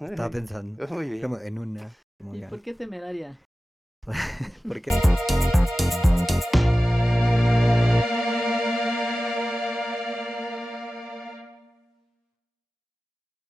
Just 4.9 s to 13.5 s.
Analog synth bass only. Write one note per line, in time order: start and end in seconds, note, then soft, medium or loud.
5.04 5.14 F2 medium
5.29 5.49 F1 medium
5.54 5.64 F2 loud
5.79 5.89 F1 medium
5.92 6.01 F2 soft
6.04 6.24 F2 medium
6.29 6.39 F1 medium
6.54 8.00 A#1 medium